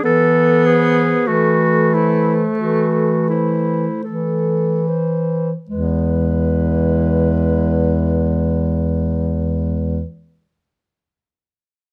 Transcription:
X:1
M:4/4
L:1/8
Q:1/4=38
K:E
V:1 name="Clarinet"
A =c A c A c A c | B8 |]
V:2 name="Clarinet"
A G F E F E A z | G,8 |]
V:3 name="Alto saxophone"
B,2 A,4- A, z | E,8 |]
V:4 name="Bass clarinet" clef=bass
E,2 E,2 E,2 E,2 | E,,8 |]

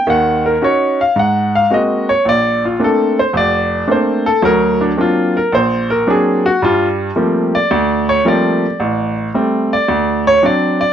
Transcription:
X:1
M:4/4
L:1/16
Q:"Swing" 1/4=110
K:Gm
V:1 name="Grand piano"
_g2 B2 _d2 f2 g2 f2 e2 ^c2 | d2 F2 A2 c2 d4 c2 A2 | ^A2 D2 F2 A2 c2 A2 _A2 ^F2 | F2 z4 d4 ^c2 d4- |
d2 z4 d4 ^c2 d3 z |]
V:2 name="Grand piano"
[E,,E,]4 [_DE_G]2 z2 _A,,4 [_A,B,CG]2 z2 | B,,,4 [A,B,CD]2 z2 F,,,4 [A,B,CD]2 z2 | [D,,^F,]4 [F,^A,CD]2 z2 ^A,,,4 [F,A,CD]2 z2 | [G,,G,]4 [F,G,A,B,C]2 z2 D,,4 [F,G,A,B,C]2 z2 |
A,,,4 [G,A,C]2 z2 D,,4 [^F,CD]2 d2 |]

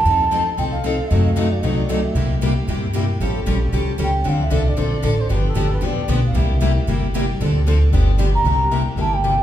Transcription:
X:1
M:4/4
L:1/8
Q:"Swing" 1/4=229
K:Cmix
V:1 name="Bansuri"
a3 z g f3 | ^d f2 =d ^d =d2 e- | e z6 z | z6 g2 |
f e2 d4 c | =B A2 B d2 z f | e4 z4 | z6 z b- |
b3 z a g3 |]
V:2 name="Steel-string acoustic guitar"
[F,C_EA] z [F,CEA] z [F,CEA] z [F,CEA] z | [^F,C^DA] z [F,CDA] z [F,CDA] z [F,CDA] z | [C,G,B,EG] z [C,G,B,EG] z [C,G,B,EG] z [C,G,B,EG] z | [^E,G,^CGA] z [E,G,CGA] z [E,G,CGA] z [E,G,CGA] z |
[D,F,CDA] z [D,F,CDA] z [D,F,CDA] z [D,F,CDA] z | [D,F,=B,DG] z [D,F,B,DG] z [D,F,B,DG] z [D,F,B,DG] z | [C,G,B,EG] z [C,G,B,EG] z [C,G,B,EG] z [C,G,B,EG] z | [D,F,CDA] z [D,F,CDA] z [D,F,=B,DG] z [D,F,B,DG] z |
z8 |]
V:3 name="Steel-string acoustic guitar"
[F,C_EA] z [F,CEA] z [F,CEA] z [F,CEA] z | [C,^F,A,^D^F] z [C,F,A,DF] z [C,F,A,DF] z [C,F,A,DF] z | [C,G,B,EG] z [C,G,B,EG] z [C,G,B,EG] z [C,G,B,EG] z | [^E,G,^CGA] z [E,G,CGA] z [E,G,CGA] z [E,G,CGA] z |
[D,F,CDA] z [D,F,CDA] z [D,F,CDA] z [D,F,CDA] z | [D,F,=B,DG] z [D,F,B,DG] z [D,F,B,DG] z [D,F,B,DG] z | [C,G,B,EG] z [C,G,B,EG] z [C,G,B,EG] z [C,G,B,EG] z | [D,F,CDA] z [D,F,CDA] z [D,F,=B,DG] z [D,F,B,DG] z |
[C,G,B,EG] z [C,G,B,EG] z [C,G,B,EG] z [C,G,B,EG] z |]
V:4 name="Upright bass" clef=bass
F,,4 C,,4 | ^F,,4 C,,4 | C,,4 G,,4 | A,,,2 B,,,2 ^B,,,2 ^C,,2 |
D,,2 C,,2 B,,,2 A,,,2 | G,,,2 G,,,2 A,,,2 =B,,,2 | C,,4 G,,,4 | D,,4 G,,,4 |
C,,4 G,,,4 |]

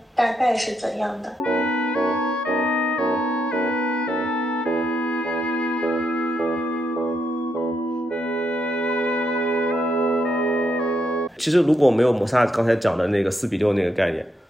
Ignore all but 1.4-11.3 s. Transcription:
X:1
M:3/4
L:1/8
Q:1/4=55
K:Emix
V:1 name="Flute"
a a a a a a | b b e' d' c' b | [K:E] b6 |]
V:2 name="Oboe"
B c ^d c B A | G4 z2 | [K:E] B3 e d c |]
V:3 name="Clarinet"
^D D D D D D | E E E E E E | [K:E] G6 |]
V:4 name="French horn"
B, B, B, B, B, B, | B, B, B, B, B, B, | [K:E] B,6 |]
V:5 name="Bassoon" clef=bass
F,, F,, F,, F,, F,, F,, | E,, E,, E,, E,, E,, E,, | [K:E] E,,6 |]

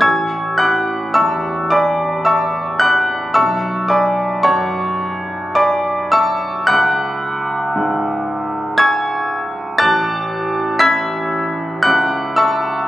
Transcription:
X:1
M:3/4
L:1/8
Q:1/4=56
K:A
V:1 name="Grand piano"
[gc'e'g'] [fbd'f'] [eac'e'] [dgbd'] [eac'e'] [fbd'f'] | [eac'e'] [dgbd'] [cfac']2 [dgbd'] [eac'e'] | [fbd'f']4 [gc'e'g']2 | [ad'f'a']2 [be'g'b']2 [fbd'f'] [eac'e'] |]
V:2 name="Grand piano" clef=bass
A,,,2 E,,4 | B,,,2 F,,4 | C,,2 G,,4 | A,,,2 [CE]2 [C,,CE]2 |]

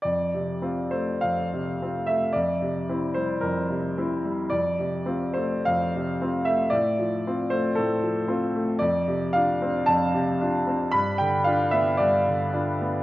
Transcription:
X:1
M:4/4
L:1/8
Q:1/4=112
K:F
V:1 name="Grand piano"
d3 c f3 e | d3 c B3 z | d3 c f3 e | d3 c A3 z |
[K:Ddor] d2 f2 a4 | b g f e d3 z |]
V:2 name="Grand piano"
F,, C, [CF] A, F,, C, [CF] A, | F,, C, [CE] G, F,, C, [CE] G, | F,, C, [CF] A, F,, C, [CF] A, | A,, F, [CF] A, A,, F, [CF] A, |
[K:Ddor] F,, C, [DF] C F,, C, [DF] C | G,, D, [DF] B, G,, D, [DF] B, |]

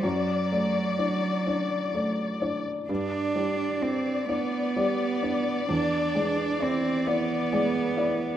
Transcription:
X:1
M:6/8
L:1/8
Q:3/8=43
K:G
V:1 name="Violin section"
d6 | d6- | d6 |]
V:2 name="Felt piano"
F,, [A,d] [Dd] [Dd] [A,d] [Dd] | G,, [G,d] [Dd] [Dd] [G,d] [Dd] | E,, [^G,d] [Ed] [Ed] [G,d] [Ed] |]
V:3 name="Cello"
F,4- F, z | D2 C B,3 | D2 C B,3 |]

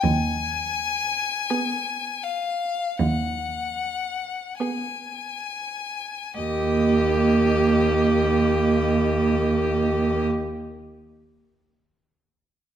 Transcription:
X:1
M:4/4
L:1/8
Q:1/4=38
K:Abdor
V:1 name="Violin"
a3 f g2 a2 | e8 |]
V:2 name="Violin"
z2 A2 z2 A2 | =G8 |]
V:3 name="Viola"
z2 C2 z2 C2 | B,8 |]
V:4 name="Cello" clef=bass
E,,2 z2 E,,2 z2 | E,,8 |]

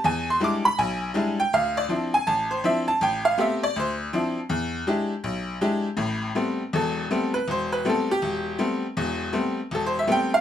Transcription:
X:1
M:4/4
L:1/8
Q:"Swing" 1/4=161
K:Am
V:1 name="Honky-tonk piano"
^g c' d' b g3 =g | f d z ^g a c e a | g f e d c z3 | z8 |
z4 A3 B | c B A G3 z2 | z4 (3A c e g f |]
V:2 name="Honky-tonk piano"
E,,2 [G,^G,DE] z B,,,2 [=G,^G,DE] z | D,,2 [F,CDE] z A,,,2 [F,CDE] z | A,,,2 [A,B,CG] z D,,2 [F,CDE] z | E,,2 [^G,DE=G] z B,,,2 [^G,DE=G] z |
[A,,,A,,]2 [G,A,B,C] z [E,,,E,,]2 [G,A,B,C] z | E,,,2 [G,A,B,C] z E,,,2 [G,A,B,C] z | [E,,,E,,]2 [G,A,B,C] z E,,,2 [G,A,B,C] z |]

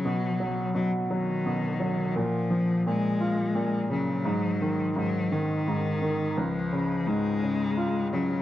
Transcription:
X:1
M:6/8
L:1/8
Q:3/8=57
K:Dbmix
V:1 name="Cello" clef=bass
G,2 G, E,3 | F,2 A,3 G,- | G,2 G, E,3 | F,2 A,3 G, |]
V:2 name="Upright piano" clef=bass
C, G, C, G, C, G, | B,, F, B,, F B,, D, | A,, E, A,, E, A,, E, | D,, D, A,, D, F D, |]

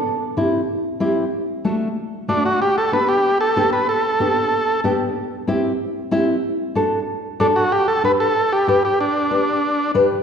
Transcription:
X:1
M:4/4
L:1/8
Q:1/4=188
K:G
V:1 name="Transistor combo organ"
z8 | z6 D F | G A B G2 A2 B | A6 z2 |
z8 | z6 D F | G A B A2 G G G | D6 z2 |]
V:2 name="Nylon-string guitar"
z2 [CEG] z3 [CEG] z | z2 [A,DF] z3 [A,DF] z | z2 [B,DG] z3 [B,DG] z | z2 [B,DG] z3 [B,DG] z |
z2 [CEG] z3 [CEG] z | z2 [DFA] z3 [DFA] z | z2 [DGB] z3 [DGB] z | z2 [DGB] z3 [DGB] z |]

